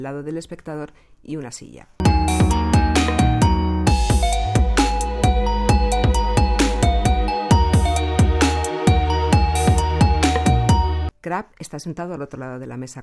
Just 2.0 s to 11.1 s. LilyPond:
<<
  \new Staff \with { instrumentName = "Synth bell" } { \time 4/4 \key aes \dorian \tempo 4 = 132 aes''8 ges''8 bes''8 aes''8 ges''8 ges''8 bes''4 | aes''8. f''16 ges''4 aes''4 ges''8 bes''8 | aes''8 ges''8 bes''8 aes''4 f''8 ges''8 aes''8 | bes''8. f''16 ges''4 aes''4 ges''8 bes''8 |
aes''8 ges''8 bes''8 aes''8 ges''8 ges''8 bes''4 | }
  \new Staff \with { instrumentName = "String section" } { \time 4/4 \key aes \dorian << { r1 | <aes ces''>1~ | <aes ces''>1 | <ees bes'>1~ |
<ees bes'>1 | } \\ { r1 | <ees' ges'>1~ | <ees' ges'>1~ | <ees' ges'>1~ |
<ees' ges'>1 | } >> }
  \new Staff \with { instrumentName = "Clean electric guitar" } { \clef bass \time 4/4 \key aes \dorian <ees ges ees''>8 ges8 bes8 ees'8 ees''8 ees8 ges4 | r1 | r1 | r1 |
r1 | }
  \new Staff \with { instrumentName = "808-style bass" } { \clef bass \time 4/4 \key aes \dorian ees,8. ees,8. ees,4 bes,8 ees,4 | aes,,8 aes,,8. aes,16 aes,,4 bes,,8 aes,,4 | aes,,8. aes,,8. aes,,4 aes,,8 aes,,8 r8 | ees,8 ees,4 ees,4 r8 ees,4 |
ees,8. ees,8. ees,4 bes,8 ees,4 | }
  \new DrumStaff \with { instrumentName = "Drums" } \drummode { \time 4/4 <hh bd>8 hho16 bd16 hh8 <hh bd>8 <hh sn>16 ss16 <hh bd>8 <hh bd>4 | <cymc hh bd>8 <hho bd>8 hh8 <hh bd>8 <hh sn>8 hh8 <hh bd>4 | <hh bd>8 hh16 bd16 hh8 <hh bd>8 <hh sn>8 <hh bd>8 <hh bd>4 | <hh bd>8 <hho bd>8 hh8 <hh bd>8 <hh sn>8 hh8 <hh bd>4 |
<hh bd>8 hho16 bd16 hh8 <hh bd>8 <hh sn>16 ss16 <hh bd>8 <hh bd>4 | }
>>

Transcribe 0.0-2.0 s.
lado del espectador y una silla.